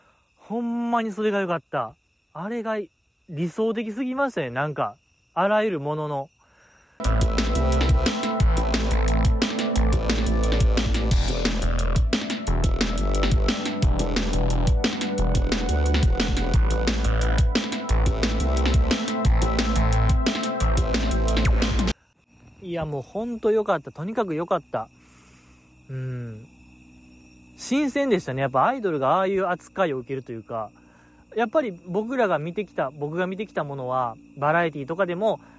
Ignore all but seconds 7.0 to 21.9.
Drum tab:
CC |----------------|----------------|----------------|x---------------|
HH |x-x-x-x-x-x-x-x-|x-x-x-x-x-x-x-x-|x-x-x-x-x-x-x-x-|x-x-x-x-x-x-x-x-|
SD |----oo---o--o-o-|----o-------ooo-|----oo---o--o-o-|----o-------ooo-|
T1 |----------------|----------------|----------------|----------------|
BD |--o-------o-----|o---------o-----|--o-------o--o--|o---------o-----|

CC |----------------|----------------|----------------|----------------|
HH |x-x-x-x-x-x-x-x-|x-x-x-x-x-x-x-x-|x-x-x-x-x-x-x-x-|x-x-x-x-x-x-x-x-|
SD |----oo---o--o-o-|----o-------ooo-|----oo---o--o-o-|----o-------ooo-|
T1 |----------------|----------------|----------------|----------------|
BD |--o-------o-----|o---------o-----|--o-------o--o--|o---------o-----|

CC |----------------|----------------|----------------|
HH |x-x-x-x-x-x-x-x-|x-x-x-x-x-x-x-x-|x-x-x-x-x-x-x-x-|
SD |----oo---o--o-o-|----o-------ooo-|----oo---o--o-oo|
T1 |----------------|----------------|--------------o-|
BD |--o-------o-----|o---------o-----|--o-------o--o--|